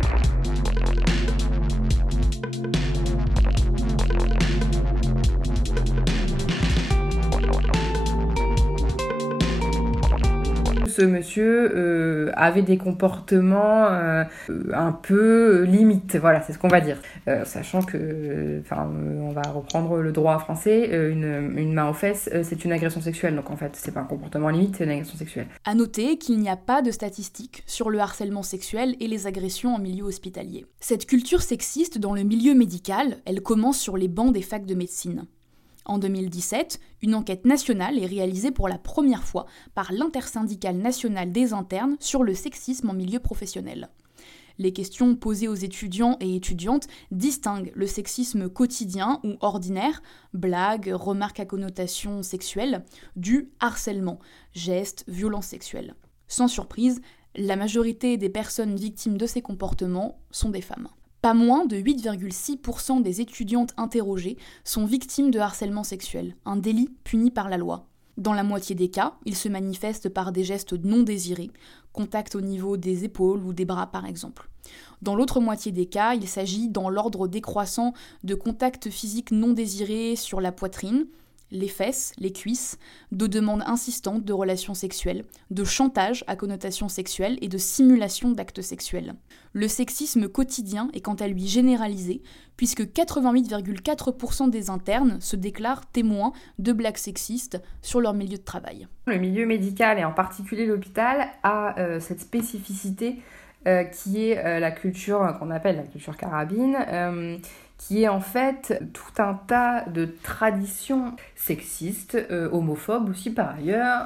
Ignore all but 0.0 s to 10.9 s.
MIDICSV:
0, 0, Header, 1, 7, 480
1, 0, Start_track
1, 0, Tempo, 416667
1, 275, Time_signature, 4, 2, 24, 8
1, 12506, End_track
2, 0, Start_track
2, 0, Title_t, "Clean electric guitar"
2, 0, Program_c, 0, 27
2, 7955, Note_on_c, 0, 67, 107
2, 8827, Note_off_c, 0, 67, 0
2, 8916, Note_on_c, 0, 69, 96
2, 9548, Note_off_c, 0, 69, 0
2, 9636, Note_on_c, 0, 70, 101
2, 10268, Note_off_c, 0, 70, 0
2, 10355, Note_on_c, 0, 72, 94
2, 10987, Note_off_c, 0, 72, 0
2, 11076, Note_on_c, 0, 70, 96
2, 11708, Note_off_c, 0, 70, 0
2, 11795, Note_on_c, 0, 67, 106
2, 12506, Note_off_c, 0, 67, 0
2, 12506, End_track
3, 0, Start_track
3, 0, Title_t, "Analog synth pad"
3, 0, Program_c, 1, 89
3, 0, Note_on_c, 1, 50, 89
3, 0, Note_on_c, 1, 58, 76
3, 0, Note_on_c, 1, 67, 94
3, 229, Note_off_c, 1, 50, 0
3, 229, Note_off_c, 1, 67, 0
3, 230, Note_off_c, 1, 58, 0
3, 275, Note_on_c, 1, 57, 80
3, 275, Note_on_c, 1, 65, 93
3, 276, Note_on_c, 1, 48, 86
3, 7909, Note_off_c, 1, 48, 0
3, 7909, Note_off_c, 1, 57, 0
3, 7909, Note_off_c, 1, 65, 0
3, 7956, Note_on_c, 1, 50, 88
3, 7956, Note_on_c, 1, 58, 81
3, 7956, Note_on_c, 1, 67, 96
3, 11757, Note_off_c, 1, 67, 0
3, 11795, Note_on_c, 1, 69, 97
3, 12506, Note_off_c, 1, 50, 0
3, 12506, Note_off_c, 1, 58, 0
3, 12506, Note_off_c, 1, 69, 0
3, 12506, End_track
4, 0, Start_track
4, 0, Title_t, "Wobble bass"
4, 0, Program_c, 2, 39
4, 275, Note_on_c, 2, 29, 94
4, 497, Note_off_c, 2, 29, 0
4, 514, Note_on_c, 2, 31, 97
4, 737, Note_off_c, 2, 31, 0
4, 1234, Note_on_c, 2, 31, 96
4, 1937, Note_off_c, 2, 31, 0
4, 1954, Note_on_c, 2, 29, 100
4, 2177, Note_off_c, 2, 29, 0
4, 2195, Note_on_c, 2, 29, 95
4, 2417, Note_off_c, 2, 29, 0
4, 2435, Note_on_c, 2, 31, 97
4, 2657, Note_off_c, 2, 31, 0
4, 3155, Note_on_c, 2, 31, 97
4, 3857, Note_off_c, 2, 31, 0
4, 4115, Note_on_c, 2, 29, 98
4, 4338, Note_off_c, 2, 29, 0
4, 4354, Note_on_c, 2, 31, 98
4, 4577, Note_off_c, 2, 31, 0
4, 5075, Note_on_c, 2, 31, 98
4, 5777, Note_off_c, 2, 31, 0
4, 5795, Note_on_c, 2, 29, 102
4, 6017, Note_off_c, 2, 29, 0
4, 6035, Note_on_c, 2, 29, 98
4, 6257, Note_off_c, 2, 29, 0
4, 6275, Note_on_c, 2, 31, 98
4, 6498, Note_off_c, 2, 31, 0
4, 6516, Note_on_c, 2, 29, 102
4, 7458, Note_off_c, 2, 29, 0
4, 7955, Note_on_c, 2, 31, 94
4, 8178, Note_off_c, 2, 31, 0
4, 8195, Note_on_c, 2, 33, 96
4, 8418, Note_off_c, 2, 33, 0
4, 8915, Note_on_c, 2, 33, 99
4, 9618, Note_off_c, 2, 33, 0
4, 9635, Note_on_c, 2, 31, 102
4, 9858, Note_off_c, 2, 31, 0
4, 9876, Note_on_c, 2, 31, 98
4, 10098, Note_off_c, 2, 31, 0
4, 10115, Note_on_c, 2, 33, 99
4, 10338, Note_off_c, 2, 33, 0
4, 10835, Note_on_c, 2, 33, 100
4, 11538, Note_off_c, 2, 33, 0
4, 11796, Note_on_c, 2, 31, 95
4, 12018, Note_off_c, 2, 31, 0
4, 12035, Note_on_c, 2, 33, 101
4, 12257, Note_off_c, 2, 33, 0
4, 12506, End_track
5, 0, Start_track
5, 0, Title_t, "Wobble bass"
5, 0, Program_c, 3, 39
5, 35, Note_on_c, 3, 34, 98
5, 258, Note_off_c, 3, 34, 0
5, 754, Note_on_c, 3, 29, 98
5, 1217, Note_off_c, 3, 29, 0
5, 3875, Note_on_c, 3, 31, 98
5, 4098, Note_off_c, 3, 31, 0
5, 4596, Note_on_c, 3, 29, 93
5, 5058, Note_off_c, 3, 29, 0
5, 8436, Note_on_c, 3, 31, 97
5, 8898, Note_off_c, 3, 31, 0
5, 11556, Note_on_c, 3, 33, 100
5, 11778, Note_off_c, 3, 33, 0
5, 12275, Note_on_c, 3, 31, 94
5, 12506, Note_off_c, 3, 31, 0
5, 12506, End_track
6, 0, Start_track
6, 0, Title_t, "Swell"
6, 0, Program_c, 4, 103
6, 6995, Note_on_c, 4, 60, 65
6, 7955, Note_off_c, 4, 60, 0
6, 12506, End_track
7, 0, Start_track
7, 0, Title_t, "Drums"
7, 34, Note_on_c, 9, 42, 61
7, 35, Note_on_c, 9, 36, 118
7, 149, Note_off_c, 9, 42, 0
7, 150, Note_off_c, 9, 36, 0
7, 273, Note_on_c, 9, 42, 81
7, 275, Note_on_c, 9, 36, 119
7, 389, Note_off_c, 9, 42, 0
7, 390, Note_off_c, 9, 36, 0
7, 513, Note_on_c, 9, 42, 50
7, 628, Note_off_c, 9, 42, 0
7, 644, Note_on_c, 9, 42, 37
7, 753, Note_off_c, 9, 42, 0
7, 753, Note_on_c, 9, 42, 76
7, 868, Note_off_c, 9, 42, 0
7, 883, Note_on_c, 9, 37, 73
7, 993, Note_on_c, 9, 42, 52
7, 998, Note_off_c, 9, 37, 0
7, 1108, Note_off_c, 9, 42, 0
7, 1124, Note_on_c, 9, 37, 52
7, 1234, Note_on_c, 9, 38, 123
7, 1234, Note_on_c, 9, 42, 76
7, 1239, Note_off_c, 9, 37, 0
7, 1349, Note_off_c, 9, 38, 0
7, 1349, Note_off_c, 9, 42, 0
7, 1474, Note_on_c, 9, 37, 77
7, 1474, Note_on_c, 9, 42, 53
7, 1589, Note_off_c, 9, 37, 0
7, 1589, Note_off_c, 9, 42, 0
7, 1605, Note_on_c, 9, 42, 77
7, 1720, Note_off_c, 9, 42, 0
7, 1954, Note_on_c, 9, 42, 60
7, 2070, Note_off_c, 9, 42, 0
7, 2194, Note_on_c, 9, 42, 79
7, 2195, Note_on_c, 9, 36, 114
7, 2309, Note_off_c, 9, 42, 0
7, 2310, Note_off_c, 9, 36, 0
7, 2434, Note_on_c, 9, 42, 52
7, 2549, Note_off_c, 9, 42, 0
7, 2565, Note_on_c, 9, 42, 36
7, 2566, Note_on_c, 9, 36, 56
7, 2674, Note_off_c, 9, 42, 0
7, 2674, Note_on_c, 9, 42, 78
7, 2681, Note_off_c, 9, 36, 0
7, 2790, Note_off_c, 9, 42, 0
7, 2805, Note_on_c, 9, 37, 77
7, 2914, Note_on_c, 9, 42, 52
7, 2920, Note_off_c, 9, 37, 0
7, 3029, Note_off_c, 9, 42, 0
7, 3045, Note_on_c, 9, 37, 53
7, 3154, Note_on_c, 9, 38, 111
7, 3154, Note_on_c, 9, 42, 74
7, 3160, Note_off_c, 9, 37, 0
7, 3270, Note_off_c, 9, 38, 0
7, 3270, Note_off_c, 9, 42, 0
7, 3394, Note_on_c, 9, 42, 52
7, 3509, Note_off_c, 9, 42, 0
7, 3524, Note_on_c, 9, 42, 77
7, 3639, Note_off_c, 9, 42, 0
7, 3766, Note_on_c, 9, 36, 60
7, 3874, Note_on_c, 9, 42, 59
7, 3875, Note_off_c, 9, 36, 0
7, 3875, Note_on_c, 9, 36, 106
7, 3989, Note_off_c, 9, 42, 0
7, 3990, Note_off_c, 9, 36, 0
7, 4114, Note_on_c, 9, 42, 81
7, 4115, Note_on_c, 9, 36, 114
7, 4229, Note_off_c, 9, 42, 0
7, 4230, Note_off_c, 9, 36, 0
7, 4354, Note_on_c, 9, 42, 53
7, 4469, Note_off_c, 9, 42, 0
7, 4485, Note_on_c, 9, 42, 37
7, 4594, Note_off_c, 9, 42, 0
7, 4594, Note_on_c, 9, 42, 78
7, 4710, Note_off_c, 9, 42, 0
7, 4726, Note_on_c, 9, 37, 82
7, 4834, Note_on_c, 9, 42, 54
7, 4841, Note_off_c, 9, 37, 0
7, 4950, Note_off_c, 9, 42, 0
7, 4965, Note_on_c, 9, 37, 57
7, 5075, Note_on_c, 9, 38, 118
7, 5075, Note_on_c, 9, 42, 78
7, 5081, Note_off_c, 9, 37, 0
7, 5190, Note_off_c, 9, 38, 0
7, 5190, Note_off_c, 9, 42, 0
7, 5315, Note_on_c, 9, 37, 82
7, 5315, Note_on_c, 9, 42, 52
7, 5430, Note_off_c, 9, 37, 0
7, 5430, Note_off_c, 9, 42, 0
7, 5445, Note_on_c, 9, 42, 80
7, 5560, Note_off_c, 9, 42, 0
7, 5794, Note_on_c, 9, 42, 60
7, 5909, Note_off_c, 9, 42, 0
7, 6033, Note_on_c, 9, 42, 85
7, 6035, Note_on_c, 9, 36, 116
7, 6149, Note_off_c, 9, 42, 0
7, 6150, Note_off_c, 9, 36, 0
7, 6273, Note_on_c, 9, 42, 55
7, 6389, Note_off_c, 9, 42, 0
7, 6405, Note_on_c, 9, 42, 39
7, 6406, Note_on_c, 9, 36, 56
7, 6514, Note_off_c, 9, 42, 0
7, 6514, Note_on_c, 9, 42, 79
7, 6521, Note_off_c, 9, 36, 0
7, 6629, Note_off_c, 9, 42, 0
7, 6644, Note_on_c, 9, 37, 80
7, 6644, Note_on_c, 9, 42, 36
7, 6755, Note_off_c, 9, 42, 0
7, 6755, Note_on_c, 9, 42, 55
7, 6759, Note_off_c, 9, 37, 0
7, 6870, Note_off_c, 9, 42, 0
7, 6884, Note_on_c, 9, 37, 58
7, 6994, Note_on_c, 9, 38, 115
7, 6994, Note_on_c, 9, 42, 82
7, 7000, Note_off_c, 9, 37, 0
7, 7109, Note_off_c, 9, 38, 0
7, 7109, Note_off_c, 9, 42, 0
7, 7234, Note_on_c, 9, 42, 55
7, 7349, Note_off_c, 9, 42, 0
7, 7365, Note_on_c, 9, 42, 82
7, 7474, Note_on_c, 9, 38, 70
7, 7480, Note_off_c, 9, 42, 0
7, 7589, Note_off_c, 9, 38, 0
7, 7606, Note_on_c, 9, 36, 61
7, 7634, Note_on_c, 9, 38, 84
7, 7714, Note_on_c, 9, 42, 63
7, 7715, Note_off_c, 9, 36, 0
7, 7715, Note_on_c, 9, 36, 106
7, 7750, Note_off_c, 9, 38, 0
7, 7794, Note_on_c, 9, 38, 96
7, 7829, Note_off_c, 9, 42, 0
7, 7830, Note_off_c, 9, 36, 0
7, 7910, Note_off_c, 9, 38, 0
7, 7954, Note_on_c, 9, 42, 84
7, 7955, Note_on_c, 9, 36, 124
7, 8069, Note_off_c, 9, 42, 0
7, 8070, Note_off_c, 9, 36, 0
7, 8195, Note_on_c, 9, 42, 57
7, 8310, Note_off_c, 9, 42, 0
7, 8326, Note_on_c, 9, 42, 40
7, 8434, Note_off_c, 9, 42, 0
7, 8434, Note_on_c, 9, 42, 83
7, 8550, Note_off_c, 9, 42, 0
7, 8565, Note_on_c, 9, 37, 83
7, 8675, Note_on_c, 9, 42, 58
7, 8680, Note_off_c, 9, 37, 0
7, 8790, Note_off_c, 9, 42, 0
7, 8805, Note_on_c, 9, 37, 59
7, 8914, Note_on_c, 9, 38, 117
7, 8914, Note_on_c, 9, 42, 83
7, 8920, Note_off_c, 9, 37, 0
7, 9030, Note_off_c, 9, 38, 0
7, 9030, Note_off_c, 9, 42, 0
7, 9155, Note_on_c, 9, 37, 85
7, 9155, Note_on_c, 9, 42, 57
7, 9270, Note_off_c, 9, 37, 0
7, 9270, Note_off_c, 9, 42, 0
7, 9286, Note_on_c, 9, 42, 85
7, 9401, Note_off_c, 9, 42, 0
7, 9635, Note_on_c, 9, 42, 63
7, 9750, Note_off_c, 9, 42, 0
7, 9875, Note_on_c, 9, 36, 127
7, 9875, Note_on_c, 9, 42, 89
7, 9990, Note_off_c, 9, 42, 0
7, 9991, Note_off_c, 9, 36, 0
7, 10115, Note_on_c, 9, 42, 58
7, 10231, Note_off_c, 9, 42, 0
7, 10246, Note_on_c, 9, 36, 65
7, 10246, Note_on_c, 9, 42, 39
7, 10356, Note_off_c, 9, 42, 0
7, 10356, Note_on_c, 9, 42, 85
7, 10361, Note_off_c, 9, 36, 0
7, 10471, Note_off_c, 9, 42, 0
7, 10486, Note_on_c, 9, 37, 81
7, 10596, Note_on_c, 9, 42, 56
7, 10601, Note_off_c, 9, 37, 0
7, 10711, Note_off_c, 9, 42, 0
7, 10726, Note_on_c, 9, 37, 54
7, 10835, Note_on_c, 9, 38, 127
7, 10835, Note_on_c, 9, 42, 85
7, 10842, Note_off_c, 9, 37, 0
7, 10950, Note_off_c, 9, 38, 0
7, 10950, Note_off_c, 9, 42, 0
7, 11075, Note_on_c, 9, 42, 57
7, 11190, Note_off_c, 9, 42, 0
7, 11205, Note_on_c, 9, 42, 85
7, 11321, Note_off_c, 9, 42, 0
7, 11446, Note_on_c, 9, 36, 66
7, 11555, Note_on_c, 9, 42, 62
7, 11556, Note_off_c, 9, 36, 0
7, 11556, Note_on_c, 9, 36, 115
7, 11670, Note_off_c, 9, 42, 0
7, 11671, Note_off_c, 9, 36, 0
7, 11795, Note_on_c, 9, 36, 127
7, 11795, Note_on_c, 9, 42, 86
7, 11910, Note_off_c, 9, 42, 0
7, 11911, Note_off_c, 9, 36, 0
7, 12035, Note_on_c, 9, 42, 55
7, 12150, Note_off_c, 9, 42, 0
7, 12166, Note_on_c, 9, 42, 40
7, 12275, Note_off_c, 9, 42, 0
7, 12275, Note_on_c, 9, 42, 80
7, 12391, Note_off_c, 9, 42, 0
7, 12406, Note_on_c, 9, 37, 77
7, 12506, Note_off_c, 9, 37, 0
7, 12506, End_track
0, 0, End_of_file